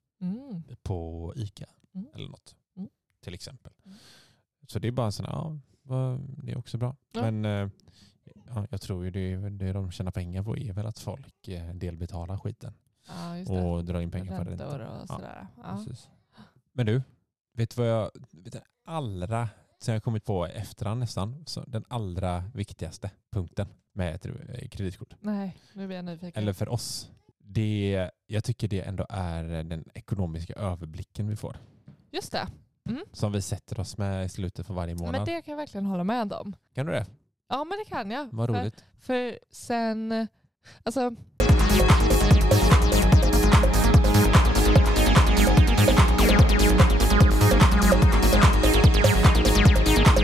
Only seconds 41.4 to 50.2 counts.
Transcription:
Already playing: ambient pad F#3 F#4, analog synth pad D#4 G#4 G#5, downlifter
41.49 acid bass A#3, kick, closed hi-hat
41.59 analog synth bass G#1, acid bass G#3, clap, closed hi-hat
41.69 analog synth bass G#1, acid bass G#3, open hi-hat
41.80 analog synth bass G#1, closed hi-hat, high bongo
41.90 acid bass D#4, kick, clap, closed hi-hat
42.00 analog synth bass G#1, acid bass A#3, closed hi-hat
42.10 analog synth bass G#1, acid bass A#3, open hi-hat, high bongo
42.20 analog synth bass G#1, acid bass G#3, closed hi-hat
42.31 acid bass G#3, kick, closed hi-hat
42.41 analog synth bass G#1, closed hi-hat
42.51 analog synth bass G#2, acid bass D#4, open hi-hat, high bongo
42.61 analog synth bass G#1, acid bass A#3, open hi-hat
42.71 acid bass A#3, kick, clap, closed hi-hat
42.82 analog synth bass A#1, acid bass G#3, closed hi-hat
42.92 analog synth bass G#1, acid bass G#3, open hi-hat, high bongo
43.02 analog synth bass G#1, closed hi-hat
43.12 ambient pad B3, acid bass D#4, kick, closed hi-hat
43.22 analog synth bass G#1, acid bass A#3, closed hi-hat, high bongo
43.33 analog synth bass G#1, acid bass A#3, open hi-hat
43.43 analog synth bass G#1, acid bass G#3, closed hi-hat
43.53 acid bass G#3, kick, clap, closed hi-hat
43.63 analog synth bass G#1, closed hi-hat, high bongo
43.73 analog synth bass G#1, acid bass D#4, open hi-hat
43.84 analog synth bass G#1, acid bass A#3, closed hi-hat
43.94 acid bass A#3, kick, closed hi-hat
44.04 analog synth bass G#1, acid bass G#3, open hi-hat, high bongo
44.14 analog synth bass G#2, acid bass G#3, open hi-hat
44.24 analog synth bass G#1, closed hi-hat
44.35 acid bass D#4, kick, clap, closed hi-hat, high bongo
44.45 analog synth bass A#1, acid bass A#3, closed hi-hat
44.55 analog synth bass G#1, acid bass A#3, open hi-hat
44.65 analog synth bass G#1, acid bass G#3, closed hi-hat
44.75 acid bass G#3, kick, closed hi-hat, high bongo
44.86 analog synth bass G#1, clap, closed hi-hat
44.96 analog synth bass G#1, acid bass D#4, open hi-hat
45.06 analog synth bass G#1, acid bass A#3, closed hi-hat
45.16 acid bass A#3, kick, clap, closed hi-hat, high bongo
45.26 analog synth bass G#1, acid bass G#3, closed hi-hat
45.37 analog synth bass G#1, acid bass G#3, open hi-hat
45.47 analog synth bass G#1, closed hi-hat, high bongo
45.57 acid bass D#4, kick, closed hi-hat
45.67 analog synth bass G#1, acid bass A#3, closed hi-hat
45.78 analog synth bass G#2, acid bass G#3, open hi-hat
45.88 analog synth bass G#1, acid bass G#3, open hi-hat, high bongo
45.98 acid bass F#3, kick, clap, closed hi-hat
46.08 analog synth bass A#1, closed hi-hat
46.18 analog synth bass G#1, acid bass A#3, open hi-hat, zap
46.29 analog synth bass G#1, acid bass G#3, closed hi-hat, high bongo
46.39 acid bass A#3, ambient pad F#4, kick, closed hi-hat, high bongo
46.49 analog synth bass G#1, acid bass G#3, closed hi-hat
46.59 analog synth bass G#1, acid bass G#3, open hi-hat
46.69 analog synth bass G#1, closed hi-hat
46.80 acid bass D#4, kick, clap, closed hi-hat, high bongo
46.90 analog synth bass G#1, acid bass A#3, closed hi-hat
47.00 analog synth bass G#1, acid bass A#3, open hi-hat
47.10 analog synth bass G#1, acid bass G#3, closed hi-hat
47.20 acid bass G#3, kick, closed hi-hat, high bongo
47.31 analog synth bass G#1, open hi-hat
47.41 analog synth bass G#2, acid bass D#4, open hi-hat
47.51 analog synth bass G#1, acid bass A#3, closed hi-hat, high bongo
47.57 acid bass A#3, analog synth pad A#5, kick, clap, closed hi-hat
47.71 analog synth bass A#1, acid bass G#3, closed hi-hat
47.82 analog synth bass G#1, acid bass G#3, open hi-hat
47.92 analog synth bass G#1, closed hi-hat, high bongo
48.02 acid bass D#4, kick, closed hi-hat
48.12 analog synth bass G#1, acid bass A#3, clap, closed hi-hat
48.22 analog synth bass G#1, acid bass A#3, open hi-hat
48.33 analog synth bass G#1, acid bass G#3, closed hi-hat, high bongo
48.43 acid bass G#3, kick, clap, closed hi-hat
48.53 analog synth bass G#1, closed hi-hat
48.63 analog synth bass G#1, acid bass D#4, open hi-hat, high bongo
48.73 analog synth bass G#1, acid bass A#3, closed hi-hat
48.84 acid bass A#3, kick, closed hi-hat
48.94 analog synth bass G#1, acid bass G#3, closed hi-hat
49.04 analog synth bass G#2, acid bass G#3, open hi-hat, high bongo
49.14 analog synth bass G#1, open hi-hat
49.24 acid bass D#4, kick, clap, closed hi-hat
49.35 analog synth bass A#1, acid bass A#3, closed hi-hat
49.45 analog synth bass G#1, acid bass A#3, open hi-hat, high bongo
49.55 analog synth bass G#1, acid bass G#3, closed hi-hat
49.65 acid bass G#3, ambient pad G#3, kick, closed hi-hat
49.76 analog synth bass G#1, closed hi-hat, high bongo
49.86 analog synth bass G#1, acid bass D#4, open hi-hat
49.96 analog synth bass G#1, acid bass A#3, closed hi-hat
50.06 acid bass A#3, kick, clap, closed hi-hat
50.16 analog synth bass G#1, acid bass G#3, closed hi-hat, high bongo

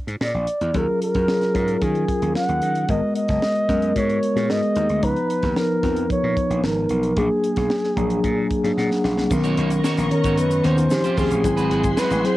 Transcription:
0.07 slap bass G#2, closed hi-hat
0.21 slap bass A#2, flugelhorn D5, snare
0.34 slap bass A#1
0.47 closed hi-hat
0.61 slap bass E2, closed hi-hat
0.74 slap bass D#2, tine electric piano F#3 C#4 F4 G#4, flugelhorn A#4, kick, closed hi-hat
1.02 flugelhorn A#4, closed hi-hat
1.14 slap bass F#2, kick, closed hi-hat
1.27 tine electric piano F#3 C#4 F4 G#4, snare
1.41 snare, closed hi-hat
1.54 slap bass G#2, tine electric piano F#3 C#4 F4 A#4, kick, closed hi-hat
1.68 closed hi-hat
1.82 slap bass D#3, flugelhorn G#4, kick, closed hi-hat
1.95 closed hi-hat
2.09 kick, closed hi-hat
2.22 slap bass D#2, closed hi-hat
2.36 flugelhorn F#5, snare
2.49 slap bass D#2, closed hi-hat
2.62 slap bass D#3, closed hi-hat
2.75 closed hi-hat
2.89 slap bass G#1, tine electric piano G#3 B3 F#4 A#4, flugelhorn D#5, kick, closed hi-hat
3.16 flugelhorn D#5, closed hi-hat
3.28 slap bass F#1, kick, snare, closed hi-hat
3.42 snare
3.55 closed hi-hat
3.68 slap bass F#2, tine electric piano G#3 B3 F#4 A#4, kick, snare, closed hi-hat
3.82 closed hi-hat
3.96 slap bass G#2, flugelhorn C#5, kick, closed hi-hat
4.10 closed hi-hat
4.23 closed hi-hat
4.35 slap bass A#2, tine electric piano G#3 B3 F#4 G#4, snare, closed hi-hat
4.49 slap bass G#2, flugelhorn D#5, snare
4.63 closed hi-hat
4.76 slap bass D#2, closed hi-hat
4.89 slap bass D2, closed hi-hat
5.02 slap bass C#2, tine electric piano F3 B3 D#4 A#5, flugelhorn B4, kick, closed hi-hat
5.16 closed hi-hat
5.30 closed hi-hat
5.43 slap bass D#2, kick, snare, closed hi-hat
5.55 tine electric piano F3 B3 D#4 B4, flugelhorn A#4, snare
5.82 slap bass F2, tine electric piano F3 B3 D#4 A#4, kick, snare, closed hi-hat
5.96 closed hi-hat
6.10 flugelhorn C#5, kick, closed hi-hat
6.23 slap bass A#2
6.37 kick, closed hi-hat
6.50 slap bass A#1, closed hi-hat
6.63 slap bass G#1, flugelhorn A#4, snare
6.89 slap bass B1, closed hi-hat
7.03 closed hi-hat
7.16 slap bass A#1, tine electric piano F#3 A#3 D4 G#4, flugelhorn G#4, kick, closed hi-hat
7.44 closed hi-hat
7.56 slap bass B1, kick, snare, closed hi-hat
7.70 snare
7.84 snare
7.96 slap bass A#1, tine electric piano F#3 A#3 D4 G#4 A#5, kick, closed hi-hat
8.10 closed hi-hat
8.24 slap bass A#2, tine electric piano G#5, kick, closed hi-hat
8.50 kick, closed hi-hat
8.63 slap bass G#2, tine electric piano F#3 A#3 D4 G#4, snare, closed hi-hat
8.77 slap bass A#2, tine electric piano F#5, snare
8.91 snare
9.04 slap bass A#1, snare
9.17 slap bass C2, snare
9.30 slap bass B1, tine electric piano D#3 B3 C#4 A#4, string section B3 D#5 A#5 C#6, muted clean electric guitar stroke, kick, crash, shaker
9.43 clean electric guitar A#3 D#4 F#4 C#5, closed hi-hat, shaker
9.57 slap bass B1, clean electric guitar A#3 D#4 F#4 C#5, closed hi-hat
9.70 muted clean electric guitar stroke, closed hi-hat, shaker
9.84 clean electric guitar A#3 D#4 F#4 C#5, snare, shaker
9.97 slap bass A#1, muted clean electric guitar stroke, snare, closed hi-hat, shaker
10.10 tine electric piano D#3 B3 C#4 C#5, flugelhorn A#4, muted clean electric guitar stroke, closed hi-hat
10.24 slap bass G#2, clean electric guitar A#3 D#4 F#4 C#5, kick, closed hi-hat, shaker
10.37 slap bass F#2, flugelhorn B4, muted clean electric guitar stroke, closed hi-hat, shaker
10.51 muted clean electric guitar stroke, closed hi-hat, shaker
10.63 slap bass D#2, tine electric piano D#3 B3 C#4 B4, clean electric guitar A#3 D#4 F#4 C#5, flugelhorn C5, closed hi-hat
10.76 tine electric piano D#3 B3 C#4 A#4, muted clean electric guitar stroke, closed hi-hat, shaker
10.90 slap bass D#3, tine electric piano F3 C4 C#4 G4, string section G4 C#5 F5 C6, muted clean electric guitar stroke, snare, shaker
11.03 tine electric piano F3 C4 C#4 G4, clean electric guitar C#4 F4 G4 C5, closed hi-hat, shaker
11.17 slap bass D#2, clean electric guitar C#4 F4 G4 C5, flugelhorn G#4, kick, open hi-hat, shaker
11.31 slap bass A1, muted clean electric guitar stroke, closed hi-hat, shaker
11.43 slap bass G#1, tine electric piano F#3 C4 E4 G#4, string section G#4 E5 F#5, muted clean electric guitar stroke, kick, closed hi-hat, shaker
11.57 clean electric guitar G#3 C4 F#4 B4, closed hi-hat, shaker
11.71 slap bass G#1, clean electric guitar G#3 C4 F#4 B4, closed hi-hat
11.84 muted clean electric guitar stroke, kick, closed hi-hat, shaker
11.97 clean electric guitar G#3 C4 F#4 B4, flugelhorn B4, snare, shaker
12.10 slap bass A1, muted clean electric guitar stroke, snare, closed hi-hat, shaker
12.24 tine electric piano F#3 C4 E4 G#4, flugelhorn C5, muted clean electric guitar stroke, snare, closed hi-hat

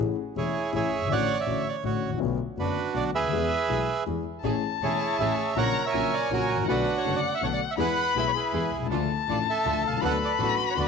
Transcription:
0.00 grand piano A1 A2 E3 A3 C#4 G#4, double bass A1
0.36 grand piano E1 E2 E3 A3 C#4 G#4, double bass E1, bandoneon E4 G#4 C#5
0.73 grand piano A1 A2 E3 A3 C#4 G#4, double bass A1, bandoneon G#4 C#5 E5
0.92 double bass G1
0.97 grand piano F#1
1.01 grand piano G1
1.06 grand piano G#1
1.10 double bass A1, grand piano A1 A2 D3 A3 C#4 F#4, bandoneon C#5 D5 F#5
1.40 bandoneon C#5 E5
1.46 grand piano A1 A2 D3 A3 C#4 F#4, double bass A1
1.69 bandoneon D5
1.83 grand piano A1 A2 D3 A3 C#4 F#4, double bass A1, bandoneon F#4 C#5
2.04 double bass A1
2.08 grand piano G#1
2.12 grand piano A1
2.18 grand piano A#1 B1 B2 D3 A3 B3 F#4
2.22 double bass B1
2.57 grand piano F#1 F#2 D3 A3 B3 F#4, double bass F#1, bandoneon D4 F#4 B4
2.93 grand piano B1 B2 D3 A3 B3 F#4, double bass B1, bandoneon D5
3.14 double bass D2, bandoneon G#4 B4 E5
3.18 grand piano C#2
3.23 grand piano D2
3.28 grand piano D#2
3.32 double bass E2, grand piano E2 E3 G#3 B3 G#4
3.69 double bass B1, grand piano B1 B2 E3 G#3 B3 G#4
4.06 grand piano E2 E3 G#3 B3 G#4, double bass E2
4.43 grand piano A1 A2 E3 A3 C#4 G#4, double bass A1, string section A3 C#4 G#4, violin A5
4.82 double bass E1, grand piano E1 E2 E3 A3 C#4 G#4, string section A3 C#4 G#4, bandoneon E4 G#4 C#5
5.19 double bass A1, grand piano A1 A2 E3 A3 C#4 G#4, string section A3 C#4 G#4, bandoneon G#4 C#5 E5
5.56 double bass A#1, grand piano A#1 A#2 C#3 F#3 A#3 F#4, string section A#3 C#4 F#4, bandoneon A#4 C#5 F#5, violin A#5
5.86 bandoneon A#4 C#5 E5
5.93 double bass A#1, grand piano A#1 A#2 C#3 F#3 A#3 F#4, string section A#3 C#4 F#4, violin G#5
6.13 bandoneon D5
6.31 double bass A#1, grand piano A#1 A#2 C#3 F#3 A#3 F#4, string section A#3 C#4 F#4, bandoneon F#4 A#4 C#5
6.49 double bass A1
6.54 grand piano G#1
6.60 grand piano A1 A#1
6.67 grand piano B1 B2 D3 A3 B3 F#4, double bass B1, string section B3 D4 A4, bandoneon D4 F#4 B4, violin F#5
6.97 bandoneon C#5
7.04 grand piano F#1 F#2 D3 A3 B3 F#4, double bass F#1, string section B3 D4 A4
7.16 bandoneon D5
7.34 bandoneon E5
7.41 grand piano B1 B2 D3 A3 B3 F#4, double bass B1, string section B3 D4 A4, bandoneon C#5
7.53 bandoneon D5
7.71 bandoneon E5
7.77 grand piano E2 E3 G#3 B3 G#4, double bass E2, string section B3 E4 G#4, bandoneon B4 F#5, violin B5
8.16 double bass B1, grand piano B1 B2 E3 G#3 B3 G#4, string section B3 E4 G#4, bandoneon E5
8.27 bandoneon C#5
8.36 bandoneon E4 G#4 B4
8.53 double bass E2, grand piano E2 E3 G#3 B3 G#4, string section B3 E4 G#4
8.72 double bass C2
8.77 grand piano B1
8.82 grand piano C2 C#2
8.90 grand piano D2 D3 F3 A3 D4 A4, double bass D2, string section D4 F4 A4, violin A5
9.28 double bass A1, grand piano A1 A2 F3 A3 D4 A4, string section D4 F4 A4, bandoneon D5
9.49 bandoneon A4 E5
9.65 double bass D2, grand piano D2 D3 F3 A3 D4 A4, string section D4 F4 A4
9.84 double bass C2, bandoneon F5
9.88 grand piano B1
9.92 grand piano C2
9.97 grand piano C#2 D3
10.01 grand piano D2 F#3 B3 D4 A4, double bass D2, string section D4 F#4 B4, bandoneon A4 B4, violin B5
10.05 bandoneon F#5
10.25 bandoneon D5
10.38 grand piano A1 A2 F#3 B3 D4 A4, double bass A1, string section D4 F#4 B4
10.43 bandoneon F#4 B4
10.70 bandoneon C#5
10.75 grand piano D2 D3 F#3 B3 D4 A4, double bass D2, string section D4 F#4 B4
10.79 bandoneon F#4 B4 D5

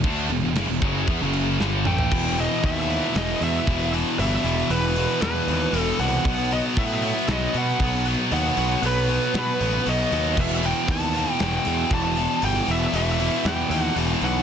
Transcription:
0.04 picked electric bass D2, distorted electric guitar D3 A3 D4, kick, crash
0.30 picked electric bass E1, distorted electric guitar E2 B2, crash
0.42 picked electric bass E1, distorted electric guitar E2 B2
0.55 picked electric bass F#1, distorted electric guitar F#2 C#3, snare, crash
0.69 picked electric bass E1, distorted electric guitar E2 B2
0.81 picked electric bass F#1, distorted electric guitar F#2 C#3 F#3, kick, crash
1.07 picked electric bass E2, distorted electric guitar E3 B3, kick, crash
1.21 picked electric bass F#1, distorted electric guitar F#2 C#3 F#3
1.33 crash
1.60 picked electric bass G1, distorted electric guitar G2 D3 G3, snare
1.85 picked electric bass A1, distorted electric guitar A2 E3 A3, lead electric guitar G5, mid tom
1.98 floor tom
2.11 picked electric bass E1, distorted electric guitar E2 B2 E3, kick, crash
2.37 distorted electric guitar E2 B2 E3, lead electric guitar D#5, open hi-hat
2.63 picked electric bass D#2, distorted electric guitar E2 B2 E3, lead electric guitar E5, kick, open hi-hat
2.89 distorted electric guitar E2 B2 E3, open hi-hat
3.15 picked electric bass E1, distorted electric guitar E2 B2 E3, lead electric guitar D#5, snare, open hi-hat
3.41 picked electric bass E2, distorted electric guitar E2 B2 E3, lead electric guitar E5, open hi-hat
3.67 picked electric bass E1, distorted electric guitar E2 B2 E3, kick, open hi-hat
3.93 distorted electric guitar E2 B2 E3, open hi-hat
4.19 picked electric bass G1, distorted electric guitar E2 B2 E3, lead electric guitar E5, open hi-hat
4.44 picked electric bass E1, distorted electric guitar E2 B2 E3, open hi-hat
4.70 picked electric bass E1, distorted electric guitar E2 B2 E3, lead electric guitar B4, open hi-hat
4.96 distorted electric guitar E2 B2 E3, open hi-hat
5.22 picked electric bass E2, distorted electric guitar E2 B2 E3, lead electric guitar B4, snare
5.47 picked electric bass D#2, distorted electric guitar E2 B2 E3, open hi-hat
5.73 picked electric bass E1, distorted electric guitar E2 B2 E3, open hi-hat
5.81 lead electric guitar A4
5.99 picked electric bass C2, distorted electric guitar E2 B2 E3, lead electric guitar F#5, open hi-hat
6.25 picked electric bass B1, distorted electric guitar B2 F#3 B3, kick, open hi-hat
6.51 distorted electric guitar B2 F#3 B3, lead electric guitar D#5, open hi-hat
6.77 picked electric bass A2, distorted electric guitar B2 F#3 B3, lead electric guitar E5, kick, open hi-hat
7.02 distorted electric guitar B2 F#3 B3, open hi-hat
7.27 picked electric bass B1, distorted electric guitar B2 F#3 B3, snare, open hi-hat
7.31 lead electric guitar D#5
7.53 distorted electric guitar B2 F#3 B3, picked electric bass B2, open hi-hat
7.58 lead electric guitar F#5
7.79 picked electric bass B1, distorted electric guitar B2 F#3 B3, kick, open hi-hat
8.05 distorted electric guitar B2 F#3 B3, open hi-hat
8.31 picked electric bass D#2, distorted electric guitar B2 F#3 B3, lead electric guitar F#5, open hi-hat
8.57 picked electric bass B1, distorted electric guitar B2 F#3 B3, open hi-hat
8.82 picked electric bass B1, distorted electric guitar B2 F#3 B3, lead electric guitar B4, open hi-hat
9.08 distorted electric guitar B2 F#3 B3, open hi-hat
9.34 distorted electric guitar B2 F#3 B3, picked electric bass B2, lead electric guitar B4, snare
9.61 picked electric bass A1, distorted electric guitar B2 F#3 B3, open hi-hat
9.86 picked electric bass B1, distorted electric guitar B2 F#3 B3, lead electric guitar D#5, open hi-hat
10.12 picked electric bass D#2, distorted electric guitar B2 F#3 B3, open hi-hat
10.37 picked electric bass E1, distorted electric guitar E2 B2 E3, lead electric guitar E5, kick, crash
10.62 distorted electric guitar E2 B2 E3, lead electric guitar G5, open hi-hat
10.88 picked electric bass D#2, distorted electric guitar E2 B2 E3, lead electric guitar A5, kick, open hi-hat
11.14 distorted electric guitar E2 B2 E3, open hi-hat
11.39 picked electric bass E1, distorted electric guitar E2 B2 E3, snare, open hi-hat
11.44 lead electric guitar G5
11.65 distorted electric guitar E2 B2 E3, picked electric bass E2, open hi-hat
11.90 picked electric bass E1, distorted electric guitar E2 B2 E3, lead electric guitar A5, kick, open hi-hat
12.17 distorted electric guitar E2 B2 E3, open hi-hat
12.42 picked electric bass G1, distorted electric guitar E2 B2 E3, lead electric guitar G5, open hi-hat
12.68 picked electric bass E1, distorted electric guitar E2 B2 E3, lead electric guitar E5, open hi-hat
12.93 picked electric bass E1, distorted electric guitar E2 B2 E3, lead electric guitar E5, open hi-hat
13.20 distorted electric guitar E2 B2 E3, open hi-hat
13.45 picked electric bass E2, distorted electric guitar E2 B2 E3, lead electric guitar G5, snare, open hi-hat
13.70 picked electric bass D#2, distorted electric guitar E2 B2 E3, open hi-hat
13.81 lead electric guitar F#5
13.96 picked electric bass E1, distorted electric guitar E2 B2 E3, open hi-hat
14.21 picked electric bass B1, distorted electric guitar E2 B2 E3, lead electric guitar F#5, open hi-hat

